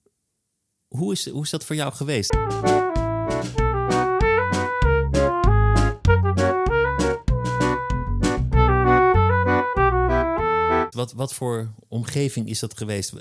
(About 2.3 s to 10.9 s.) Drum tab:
SD |-oo-o-oo|--o---o-|--o---o-|--o---o-|
BD |o---o---|o---o---|o---o---|o---o---|

SD |-oo---o-|--------|--------|
BD |o---o---|--------|--------|